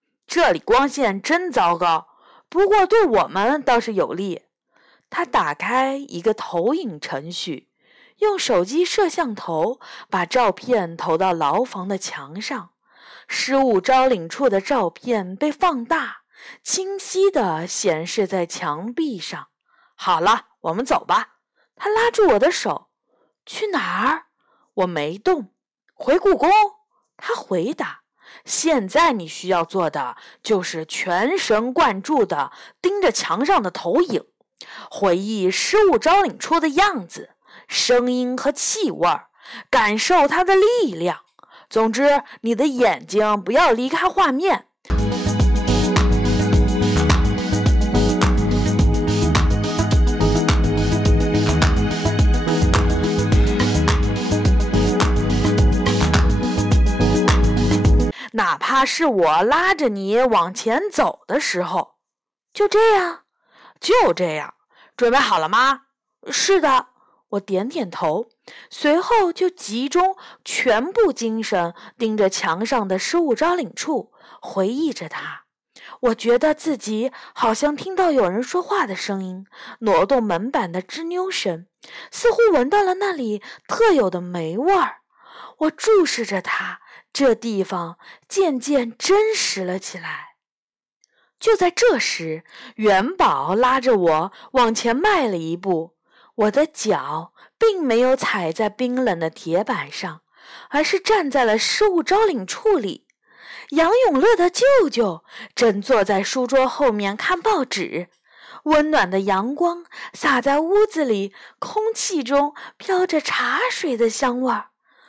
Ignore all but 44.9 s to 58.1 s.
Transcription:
Already playing: F#3 G#3 B3 D#4 G#4 B4 F#5
44.97 G#2 G#3, closed hi-hat, shaker
45.12 B3, open hi-hat
45.26 G#2 D#4, closed hi-hat, shaker
45.40 F#3, kick, closed hi-hat, shaker
45.55 G#3, closed hi-hat, shaker
45.67 G#1 F#3 B3 D#4 G#4, open hi-hat
45.83 D#4, closed hi-hat, shaker
45.96 F#3, kick, clap, closed hi-hat, shaker
46.11 G#1 G#3, closed hi-hat, shaker
46.25 B3, open hi-hat
46.39 G#2 D#4, closed hi-hat, shaker
46.52 G#1 F#3 B3 D#4 G#4, kick, closed hi-hat, shaker
46.68 G#3, closed hi-hat, shaker
46.81 G#2 B3, open hi-hat
46.95 D#2 D#4, clap, closed hi-hat, shaker
47.09 F#3, kick, clap, closed hi-hat, shaker
47.24 G#2 G#3, closed hi-hat, shaker
47.38 B3, muted fingered electric bass stroke, open hi-hat
47.52 G#2 D#4, closed hi-hat, shaker
47.66 F#3, kick, closed hi-hat, shaker
47.81 G#3, closed hi-hat, shaker
47.93 G#1 F#3 B3 D#4 G#4, open hi-hat
48.09 D#4, closed hi-hat, shaker
48.22 F#3, kick, clap, closed hi-hat, shaker
48.37 G#1 G#3, closed hi-hat, shaker
48.51 B3, open hi-hat
48.66 G#2 D#4, closed hi-hat, shaker
48.78 G#1 E3 G#3 B3 D#4 G#4 D#5 F#5, kick, closed hi-hat, shaker
48.94 B3, closed hi-hat, shaker
49.07 G#2 D#4, open hi-hat
49.21 D#2 E4, closed hi-hat, shaker
49.35 G#3, kick, clap, closed hi-hat, shaker
49.50 G#2 B3, closed hi-hat, shaker
49.64 D#4, open hi-hat
49.78 G#2 E4, closed hi-hat, shaker
49.91 G#3, kick, closed hi-hat, shaker
50.07 B3, closed hi-hat, shaker
50.19 G#1 E3 B3 D#4 G#4, open hi-hat
50.35 E4, closed hi-hat, shaker
50.48 G#3, kick, clap, closed hi-hat, shaker
50.64 G#1 B3, closed hi-hat, shaker
50.77 D#4, open hi-hat
50.92 G#2 E4, closed hi-hat, shaker
51.05 G#1 E3 G#3 B3 D#4 G#4, kick, closed hi-hat, shaker
51.20 B3, closed hi-hat, shaker
51.34 G#2 D#4, open hi-hat
51.47 D#2 E4, clap, closed hi-hat, shaker
51.62 G#3, kick, clap, closed hi-hat, shaker
51.76 G#2 B3, closed hi-hat, shaker
51.90 D#4, muted fingered electric bass stroke, open hi-hat
52.05 G#2 E4, closed hi-hat, shaker
52.19 G#3, kick, closed hi-hat, shaker
52.34 B3, closed hi-hat, shaker
52.46 E3 B3 D#4 E4 G#4, open hi-hat
52.62 F#2 G#4, kick, closed hi-hat, shaker
52.75 E4, kick, clap, closed hi-hat, shaker
52.90 E2 G#3, closed hi-hat, shaker
53.03 E4, muted fingered electric bass stroke, open hi-hat
53.18 G#2 B4, closed hi-hat, shaker
53.31 G#1 F#3 B3 D#4 G#4 B4, kick, closed hi-hat, crash, shaker
53.46 G#3, closed hi-hat, shaker
53.59 G#2 B3, cross-stick, open hi-hat
53.74 D#2 D#4, closed hi-hat, shaker
53.88 F#3, kick, clap, closed hi-hat, shaker
54.03 G#2 G#3, closed hi-hat, shaker
54.16 B3, open hi-hat
54.31 G#2 D#4, closed hi-hat, shaker
54.45 F#3, kick, closed hi-hat, shaker
54.60 G#3, closed hi-hat, shaker
54.73 G#1 F#3 B3 D#4 G#4, open hi-hat
54.87 D#4, closed hi-hat, shaker
55.01 F#3, kick, clap, closed hi-hat, shaker
55.16 G#1 G#3, closed hi-hat, shaker
55.30 B3, open hi-hat
55.44 G#2 D#4, cross-stick, closed hi-hat, shaker
55.57 G#1 F#3 B3 D#4 G#4 G#5, kick, closed hi-hat, shaker
55.72 G#3, closed hi-hat, shaker
55.86 G#2 B3, cross-stick, open hi-hat
56.01 D#2 D#4, clap, closed hi-hat, shaker
56.14 F#3, kick, clap, closed hi-hat, shaker
56.29 G#2 G#3, closed hi-hat, shaker
56.43 B3, muted fingered electric bass stroke, open hi-hat
56.58 G#2 D#4, closed hi-hat, shaker
56.71 F#3, kick, closed hi-hat, shaker
56.86 G#3, closed hi-hat, shaker
56.99 G#1 F#3 B3 D#4 G#4, open hi-hat
57.14 D#4, closed hi-hat, shaker
57.28 F#3, kick, clap, closed hi-hat, shaker
57.43 G#1 G#3, closed hi-hat, shaker
57.56 B3, open hi-hat
57.71 G#2 D#4, cross-stick, closed hi-hat, shaker
57.84 G#1 E3 G#3 B3 D#4 G#4 D#5 F#5, kick, closed hi-hat, shaker
58.00 B3, closed hi-hat, shaker

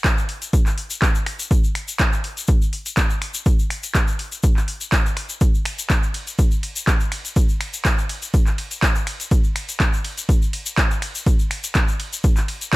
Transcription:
0.04 kick, clap, closed hi-hat, shaker
0.18 shaker
0.29 open hi-hat
0.42 closed hi-hat, shaker
0.53 kick, closed hi-hat, shaker
0.66 clap, shaker
0.78 open hi-hat
0.90 closed hi-hat, shaker
1.02 kick, clap, closed hi-hat, shaker
1.15 shaker
1.26 finger snap, open hi-hat
1.39 closed hi-hat, shaker
1.51 kick, closed hi-hat, shaker
1.64 shaker
1.75 finger snap, open hi-hat
1.88 closed hi-hat, shaker
1.99 kick, clap, closed hi-hat, shaker
2.13 shaker
2.24 open hi-hat
2.37 closed hi-hat, shaker
2.47 kick, closed hi-hat, shaker
2.62 shaker
2.73 open hi-hat
2.86 closed hi-hat, shaker
2.97 kick, clap, closed hi-hat, shaker
3.10 shaker
3.22 finger snap, open hi-hat
3.34 closed hi-hat, shaker
3.46 kick, closed hi-hat, shaker
3.59 shaker
3.70 finger snap, open hi-hat
3.83 closed hi-hat, shaker
3.95 kick, clap, closed hi-hat, shaker
4.08 shaker
4.19 open hi-hat
4.32 closed hi-hat, shaker
4.43 kick, closed hi-hat, shaker
4.57 clap, shaker
4.68 open hi-hat
4.81 closed hi-hat, shaker
4.92 kick, clap, closed hi-hat, shaker
5.06 shaker
5.17 finger snap, open hi-hat
5.29 closed hi-hat, shaker
5.41 kick, closed hi-hat, shaker
5.55 shaker
5.65 finger snap, open hi-hat, ride
5.78 closed hi-hat, shaker
5.90 kick, clap, closed hi-hat, shaker
6.03 shaker
6.14 open hi-hat, ride
6.27 closed hi-hat, shaker
6.39 kick, closed hi-hat, shaker
6.51 shaker
6.63 open hi-hat, ride
6.76 closed hi-hat, shaker
6.87 kick, clap, closed hi-hat, shaker
7.00 shaker
7.12 finger snap, open hi-hat, ride
7.25 closed hi-hat, shaker
7.36 kick, closed hi-hat, shaker
7.49 shaker
7.61 finger snap, open hi-hat, ride
7.74 closed hi-hat, shaker
7.85 kick, clap, closed hi-hat, shaker
7.98 shaker
8.09 open hi-hat, ride
8.22 closed hi-hat, shaker
8.34 kick, closed hi-hat, shaker
8.47 clap, shaker
8.58 open hi-hat, ride
8.71 closed hi-hat, shaker
8.83 kick, clap, closed hi-hat, shaker
8.95 shaker
9.07 finger snap, open hi-hat, ride
9.20 closed hi-hat, shaker
9.31 kick, closed hi-hat, shaker
9.44 shaker
9.56 finger snap, open hi-hat, ride
9.69 closed hi-hat, shaker
9.80 kick, clap, closed hi-hat, shaker
9.93 shaker
10.04 open hi-hat, ride
10.18 closed hi-hat, shaker
10.29 kick, closed hi-hat, shaker
10.42 shaker
10.53 open hi-hat, ride
10.66 closed hi-hat, shaker
10.78 kick, clap, closed hi-hat, shaker
10.91 shaker
11.02 finger snap, open hi-hat, ride
11.15 closed hi-hat, shaker
11.26 kick, closed hi-hat, shaker
11.39 shaker
11.51 finger snap, open hi-hat, ride
11.64 closed hi-hat, shaker
11.75 kick, clap, closed hi-hat, shaker
11.88 shaker
12.00 open hi-hat, ride
12.13 open hi-hat, shaker
12.24 kick, closed hi-hat, shaker
12.36 clap, shaker
12.48 open hi-hat, ride
12.61 closed hi-hat, shaker

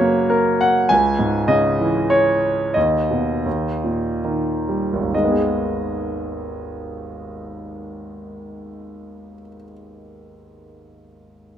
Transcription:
Already playing: F#2 C#3 F#3 A#4 B4 C#5
0.01 A#3
0.30 A#4
0.61 F#5
0.89 C#2 G#5
1.19 G#2
1.48 C#3 D#5
1.80 E3
2.10 C#5
2.74 D#2 D#5
3.11 B2
3.46 D#2
3.84 A#2
4.25 D#3
4.69 G3
4.93 G#1
5.01 D#2
5.09 D#3
5.14 G#3 D#5
5.24 B3
5.32 G#4

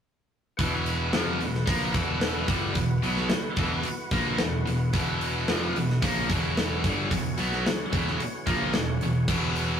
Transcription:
0.57 E1 E2 B2 E3 B3 F#4, kick, open hi-hat
0.86 open hi-hat
1.13 F1 F2 C3 F3, snare, open hi-hat
1.39 E1 E2 B2, open hi-hat
1.54 snare
1.66 A#1 A#2 F3 A#3, kick, open hi-hat
1.94 E1 E2 B2 E3, kick, open hi-hat
2.21 snare, open hi-hat
2.47 G1 G2 D3 G3, kick, open hi-hat
2.74 E1 E2 B2, kick, open hi-hat
3.02 B1 B2 F#3 B3, open hi-hat
3.17 snare
3.29 muted distorted electric guitar stroke, muted picked electric bass stroke, snare, open hi-hat
3.56 E1 E2 B2 E3, kick, open hi-hat
3.83 muted distorted electric guitar stroke, muted picked electric bass stroke, open hi-hat
4.11 A#1 A#2 F3 A#3, kick, open hi-hat
4.38 E1 E2 B2, snare, open hi-hat
4.65 E1 E2 B2, open hi-hat
4.93 E1 E2 B2 E3, kick, open hi-hat
5.21 open hi-hat
5.48 F1 F2 C3 F3, snare, open hi-hat
5.76 E1 E2 B2, open hi-hat
5.90 snare
6.02 A#1 A#2 F3 A#3 C#4, kick, open hi-hat
6.30 E1 E2 B2 E3, kick, open hi-hat
6.57 snare, open hi-hat
6.84 G1 G2 D3 G3, kick, open hi-hat
7.11 E1 E2 B2, kick, open hi-hat
7.37 B1 B2 F#3 B3, open hi-hat
7.52 snare
7.66 muted distorted electric guitar stroke, muted picked electric bass stroke, snare, open hi-hat
7.92 E1 E2 B2 E3, kick, open hi-hat
8.08 snare
8.20 muted picked electric bass stroke, muted distorted electric guitar stroke, open hi-hat
8.46 A#1 A#2 F3 A#3, kick, open hi-hat
8.73 E1 E2 B2, snare, open hi-hat
9.01 E1 E2 B2, open hi-hat
9.28 E1 E2 B2 E3, kick, crash
9.55 open hi-hat

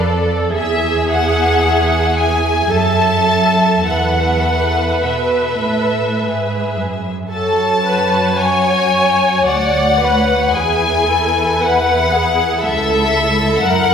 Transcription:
Already playing: F2 A4 D5
0.02 A4
0.54 E2 G#4 E5
1.10 F#5
2.19 G#5
2.71 F#2 A4 E5 A5
3.86 E2 A4 B4 E5 F#5
5.05 B2 A4 E5
5.63 A2
6.20 G#2 G#4 E5
6.77 F#2
7.32 F#2 F#4 A4 C#5 A5
7.86 B4
8.39 C#5 G#5
9.46 D2 D5 F#5
9.99 B4
10.52 E2 E4 G#4 B4 G#5
11.08 A4
11.62 B4 F#5
12.13 G#4
12.62 C#2 A4 E5
13.61 F#2 A#4 F#5

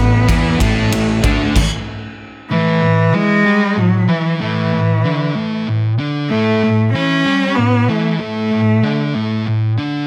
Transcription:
Already playing: A1 A2 B3 A4 F#5 C#6
0.28 E2 E3 E4, kick, ride
0.59 A1 A2 A3, kick, ride
0.91 A1 A2, ride
1.23 D2 D3 D4, kick, ride
1.56 kick, crash
2.50 A2 E3 A3
2.82 A2
3.13 E3 G#3 E4
3.44 G3 G4
3.77 A2 F#3
4.08 E3 E4
4.40 A2 E3 A3
4.73 A2
5.04 D3 D4
5.36 A2 A3
5.67 A2
5.98 D3 D4
6.29 A2 A3
6.63 A2
6.93 E3 C#4 E4
7.25 G3 G4
7.55 A2 B3
7.88 E3 A3 E4
8.20 A2 A3
8.52 A2
8.83 D3 D4
9.15 A2 A3
9.47 A2
9.77 D3 D4

